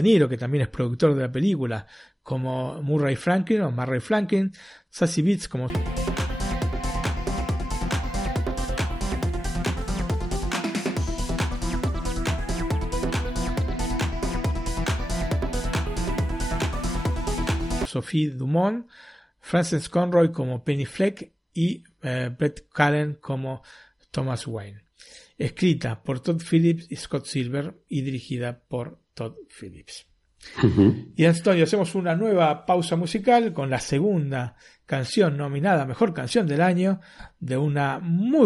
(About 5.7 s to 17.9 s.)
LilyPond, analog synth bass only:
\new Staff \with { instrumentName = "Analog synth bass" } { \clef bass \time 4/4 \tempo 4 = 138 r16 f,,16 f,,16 f,,16 r16 f,,16 f,,16 g,,16 r16 f,,16 f,,16 f,,16 r16 f,,16 f,,16 c,16 | r16 f,,16 f,,16 f,,16 r16 f,,16 f,,16 g,,16 r16 f,,16 f,,16 f,,16 r16 f,,16 f,,16 c,16 | r16 f,,16 f,,16 f,,16 r16 f,,16 f,,16 g,,16 r16 f,,16 f,,16 g,,16 r4 | r16 e,,16 e,,16 e,,16 r16 e,,16 e,,16 f,,16 r16 e,,16 e,,16 e,,16 r16 e,,16 e,,16 d,,16 |
r16 e,,16 e,,16 e,,16 r16 e,,16 e,,16 f,,16 r16 e,,16 e,,16 e,,16 r16 e,,16 e,,16 d,,16 | r16 e,,16 e,,16 e,,16 r16 e,,16 e,,16 f,,16 r16 e,,16 e,,16 e,,16 r16 e,,16 e,,16 d,,16 | r16 e,,16 e,,16 e,,16 r16 e,,16 e,,16 f,,16 r16 e,,16 e,,16 e,,16 r16 e,,16 e,,16 e,,16 | }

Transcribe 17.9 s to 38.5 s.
Sophie Dumont, Frances Conroy como Penny Fleck y eh, Brett Callen como Thomas Wayne. Escrita por Todd Phillips y Scott Silver y dirigida por Todd Phillips. Y Antonio, hacemos una nueva pausa musical con la segunda canción nominada Mejor Canción del Año de una muy